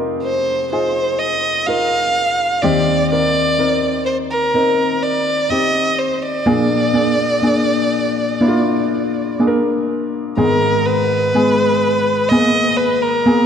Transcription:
Already playing: grand piano F1 F2 D#4 F4 G4 G#4 A#4
0.23 violin C5
0.72 grand piano D#4 F4 G#4, violin C5
1.19 violin D#5
1.66 grand piano D#4 F4 A#4, violin F5
2.62 grand piano D#2 D#3 C4 D#4 G4, violin D5
3.11 grand piano C4 D#4 A#4, violin D5
3.58 grand piano C4 D#4 A#4
4.06 violin C5
4.31 violin A#4
4.54 grand piano C4 D#4 A#4
5.02 violin D5
5.50 grand piano C4 D#4 G4, violin D#5
5.99 violin C5
6.22 violin D5
6.46 grand piano A#1 A#2 A#3 D4 G#4
6.93 grand piano A#3 D4 G#4
7.42 grand piano A#3 D4 G#4
8.41 grand piano A#3 D4 E4
8.48 grand piano F4
9.39 grand piano A#3 D4 G#4
9.47 grand piano A#4
10.37 grand piano G#1 G#2 G#3 B3 G#4, violin A#4
10.86 violin B4
11.34 grand piano G#3 B3 G#4
12.29 grand piano A#3 B3 G#4, violin D#5
12.77 violin B4
13.02 violin A#4
13.26 grand piano A#3 B3 G#4

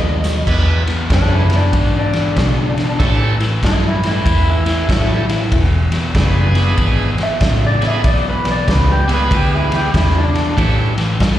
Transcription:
Already playing: fingered electric bass D#2, overdriven electric guitar B2 G#3, clean electric guitar D#5
0.24 overdriven electric guitar B2 F#3, snare, closed hi-hat
0.46 fingered electric bass E2, overdriven electric guitar E2 B2, tonewheel organ B3 D4 E4 G#4 B4, kick, crash
0.87 overdriven electric guitar E2 B2, snare, ride
1.10 overdriven electric guitar E2 C#3, fingered electric bass F#2, tonewheel organ B3 D4 E4 G#4 C#5, clean electric guitar D4, kick, snare, ride
1.35 clean electric guitar E4
1.50 overdriven electric guitar E2 B2, snare, ride
1.56 clean electric guitar D4
1.73 overdriven electric guitar E2 B2, fingered electric bass G#2, kick, ride
1.99 clean electric guitar D4
2.13 overdriven electric guitar E2 B2, snare, ride
2.36 overdriven electric guitar E2 C#3, fingered electric bass B2, kick, snare, ride
2.77 overdriven electric guitar E2 B2, snare, ride
2.99 fingered electric bass A2, overdriven electric guitar A2 E3, tonewheel organ A3 C#4 E4 G4 A4, kick, snare, ride
3.40 overdriven electric guitar A2 E3, snare, ride
3.63 fingered electric bass G2, overdriven electric guitar A2 F#3, clean electric guitar E4, kick, snare, ride
3.88 clean electric guitar E4
4.03 overdriven electric guitar A2 E3, snare, ride
4.09 clean electric guitar E4
4.26 fingered electric bass E2, overdriven electric guitar A2 E3, kick, ride
4.50 clean electric guitar E4
4.66 overdriven electric guitar A2 E3, snare, ride
4.89 fingered electric bass A1, overdriven electric guitar A2 F#3, tonewheel organ A3 C#4 E4 G4 A4, kick, snare, ride
5.29 overdriven electric guitar A2 E3, snare, ride
5.51 fingered electric bass E1, overdriven electric guitar E2 B2, kick, ride
5.91 overdriven electric guitar E2 B2, muted fingered electric bass stroke, snare, ride
6.15 fingered electric bass F#1, overdriven electric guitar E2 C#3, tonewheel organ G#3 B3 D4 E4 G#4, kick, snare, ride
6.55 overdriven electric guitar E2 B2, snare, ride
6.78 fingered electric bass G#1, overdriven electric guitar E2 B2, kick, ride
7.18 overdriven electric guitar E2 B2, muted fingered electric bass stroke, snare, ride
7.23 clean electric guitar E5
7.41 fingered electric bass A1, overdriven electric guitar E2 C#3, kick, snare, ride
7.67 clean electric guitar D5
7.81 overdriven electric guitar E2 B2, tonewheel organ G#3 B3 D4 E4 G#4, snare, ride
7.88 clean electric guitar E5
8.04 fingered electric bass B1, overdriven electric guitar E2 B2, clean electric guitar D5, kick, ride
8.29 clean electric guitar B4
8.45 overdriven electric guitar E2 B2, snare, ride
8.51 clean electric guitar D5
8.68 fingered electric bass C#2, overdriven electric guitar E2 C#3, clean electric guitar B4, kick, snare, ride
8.91 clean electric guitar G4
9.08 overdriven electric guitar E2 B2, tonewheel organ G#3 B3 D4 E4 G#4, snare, ride
9.14 clean electric guitar B4
9.31 fingered electric bass D2, overdriven electric guitar E2 B2, clean electric guitar G4, kick, ride
9.55 clean electric guitar E4
9.71 overdriven electric guitar E2 B2, snare, ride
9.76 clean electric guitar G4
9.94 overdriven electric guitar E2 C#3, fingered electric bass E2, clean electric guitar E4, kick, snare, ride
10.18 clean electric guitar D4
10.34 overdriven electric guitar E2 B2, snare, ride
10.57 overdriven electric guitar A2 E3, fingered electric bass A2, tonewheel organ G3 A3 C#4 E4 G4, kick, ride
10.98 overdriven electric guitar A2 E3, snare, ride
11.20 fingered electric bass G2, overdriven electric guitar A2 F#3, kick, snare, ride

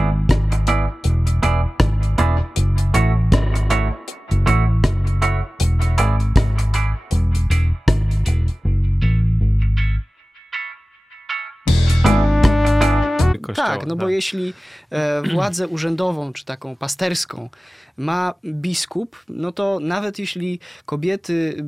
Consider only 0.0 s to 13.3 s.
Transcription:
Already playing: fingered electric bass G#1
0.29 fingered electric bass G#1, kick, cross-stick, closed hi-hat
0.52 muted clean electric guitar stroke, closed hi-hat
0.67 clean electric guitar B3 E4 G#4 D5, closed hi-hat
1.04 fingered electric bass E1, closed hi-hat
1.27 closed hi-hat
1.43 fingered electric bass E1, clean electric guitar B3 E4 G#4 D5, closed hi-hat
1.80 fingered electric bass G#1, kick, cross-stick, closed hi-hat
2.03 closed hi-hat
2.18 fingered electric bass E1, clean electric guitar B3 E4 G#4 D5, closed hi-hat
2.56 fingered electric bass F#1, closed hi-hat
2.78 closed hi-hat
2.94 fingered electric bass A1, clean electric guitar A3 E4 F#4 C#5, closed hi-hat
3.32 fingered electric bass G#1, kick, cross-stick, closed hi-hat
3.54 muted clean electric guitar stroke, closed hi-hat
3.70 clean electric guitar A3 E4 F#4 C#5, closed hi-hat
4.08 closed hi-hat
4.31 fingered electric bass F#1, closed hi-hat
4.46 fingered electric bass A1, clean electric guitar A3 E4 F#4 C#5, closed hi-hat
4.84 fingered electric bass F#1, kick, cross-stick, closed hi-hat
5.07 closed hi-hat
5.22 clean electric guitar A3 E4 F#4 C#5, closed hi-hat
5.60 fingered electric bass E1, closed hi-hat
5.82 closed hi-hat
5.98 fingered electric bass G#1, clean electric guitar B3 E4 G#4 D5, closed hi-hat
6.20 closed hi-hat
6.36 fingered electric bass G#1, kick, cross-stick, closed hi-hat
6.58 muted clean electric guitar stroke, closed hi-hat
6.74 clean electric guitar B3 E4 G#4 D5, closed hi-hat
7.11 fingered electric bass E1, closed hi-hat
7.35 closed hi-hat
7.50 fingered electric bass E1, clean electric guitar B3 E4 G#4 D5, closed hi-hat
7.88 fingered electric bass G#1, kick, cross-stick, closed hi-hat
8.11 closed hi-hat
8.26 fingered electric bass E1, clean electric guitar B3 E4 G#4 D5, closed hi-hat
8.48 closed hi-hat
8.65 fingered electric bass F#1
9.02 fingered electric bass A1, clean electric guitar C#4 E4 A4 C#5
9.41 fingered electric bass G#1
9.62 muted clean electric guitar stroke
9.77 clean electric guitar C#4 E4 A4 C#5
10.53 clean electric guitar C#4 E4 A4 C#5
11.29 clean electric guitar C#4 E4 A4 C#5
11.67 fingered electric bass E1, clean electric guitar E2, crash
11.90 closed hi-hat
12.04 fingered electric bass G#1, clean electric guitar G#2 B3 E4 G#4 D5, closed hi-hat
12.10 flugelhorn D4
12.42 fingered electric bass G#1, clean electric guitar G#2, kick, cross-stick, closed hi-hat
12.65 muted clean electric guitar stroke, closed hi-hat
12.81 clean electric guitar B3 E4 G#4 D5, closed hi-hat
13.19 fingered electric bass E1, clean electric guitar E2, flugelhorn F#4, closed hi-hat

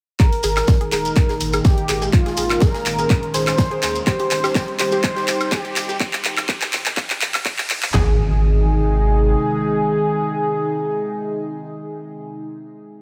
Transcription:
0.20 ambient pad A#2 D#3 G#3 D#4 A#4, synth pluck G#4, analog synth lead A#4, kick, clap, closed hi-hat, riser, shekere
0.33 closed hi-hat, open hi-hat
0.43 analog synth bass G#1, synth pluck G#4, closed hi-hat, open hi-hat, shekere
0.57 synth pluck G#4, snare, clap, closed hi-hat, high woodblock, shekere
0.67 kick, snare, closed hi-hat, shekere
0.81 synth pluck G#4, closed hi-hat
0.92 analog synth bass D#1, synth pluck G#4, analog synth lead A#4, clap, closed hi-hat, open hi-hat, shekere
1.05 closed hi-hat, shekere
1.16 synth pluck G#4, kick, clap, closed hi-hat, shekere
1.29 synth pluck G#4, snare, closed hi-hat
1.40 analog synth bass G#1, closed hi-hat, open hi-hat, shekere
1.53 synth pluck G#4, closed hi-hat, high woodblock, shekere
1.65 analog synth lead G4, synth pluck G#4, kick, snare, closed hi-hat, shekere
1.78 closed hi-hat
1.89 analog synth bass G#1, synth pluck G#4, clap, closed hi-hat, open hi-hat, shekere
2.02 synth pluck G#4, closed hi-hat, shekere
2.13 ambient pad C#4, analog synth lead F4, kick, clap, closed hi-hat
2.26 synth pluck G#4, snare, closed hi-hat
2.37 analog synth bass G#1, synth pluck G#4, closed hi-hat, open hi-hat, shekere
2.50 clap, closed hi-hat, high woodblock, shekere
2.60 synth pluck G#4, analog synth lead A#4, kick, snare, closed hi-hat, shekere
2.74 synth pluck G#4, snare, closed hi-hat
2.86 analog synth bass G#1, clap, closed hi-hat, open hi-hat, shekere
2.98 synth pluck G#4, closed hi-hat, shekere
3.10 synth pluck G#4, kick, clap, closed hi-hat, shekere
3.23 closed hi-hat
3.34 analog synth bass G#1, synth pluck G#4, analog synth lead C5, snare, closed hi-hat, open hi-hat, shekere
3.47 synth pluck G#4, clap, open hi-hat, high woodblock, shekere
3.58 kick, snare, closed hi-hat, shekere
3.71 synth pluck G#4, closed hi-hat
3.83 analog synth bass D#2, synth pluck G#4, snare, clap, closed hi-hat, open hi-hat, shekere
3.95 closed hi-hat, shekere
4.07 ambient pad C3 D#3 G3 D#4 G4, synth pluck G4, analog synth lead C5, kick, clap, closed hi-hat, shekere
4.19 synth pluck G4, closed hi-hat, open hi-hat
4.31 analog synth bass G#1, clap, closed hi-hat, open hi-hat, shekere
4.44 synth pluck G4, snare, closed hi-hat, high woodblock, shekere
4.55 synth pluck G4, kick, snare, clap, closed hi-hat, shekere
4.68 closed hi-hat
4.79 analog synth bass G#1, synth pluck G4, analog synth lead C5, clap, closed hi-hat, open hi-hat, shekere
4.92 synth pluck G4, closed hi-hat, shekere
5.04 kick, clap, closed hi-hat, shekere
5.16 synth pluck G4, snare, closed hi-hat
5.28 analog synth bass G#1, synth pluck G4, clap, closed hi-hat, open hi-hat, shekere
5.41 closed hi-hat, high woodblock, shekere
5.51 synth pluck G4, analog synth lead G4, kick, snare, clap, closed hi-hat, shekere
5.65 synth pluck G4, closed hi-hat
5.76 analog synth bass G#1, clap, closed hi-hat, open hi-hat, shekere
5.89 synth pluck G4, closed hi-hat, shekere
6.00 kick, clap, closed hi-hat
6.13 clap, closed hi-hat
6.24 analog synth bass G#1, clap, open hi-hat
6.37 clap, closed hi-hat, high woodblock
6.49 kick, clap, closed hi-hat
6.62 clap, closed hi-hat
6.73 analog synth bass G#1, clap, open hi-hat
6.86 clap, closed hi-hat
6.97 kick, clap, closed hi-hat
7.10 clap, closed hi-hat
7.21 analog synth bass G#1, clap, open hi-hat
7.34 clap, open hi-hat, high woodblock
7.46 kick, clap, closed hi-hat
7.58 clap, closed hi-hat
7.70 analog synth bass G#2, clap, open hi-hat
7.83 clap, closed hi-hat
7.94 analog synth bass G#1, ambient pad C3 D#3 G#3 D#4 G#4, synth pluck G#4, analog synth lead G#4, snare, clap, floor tom, impact

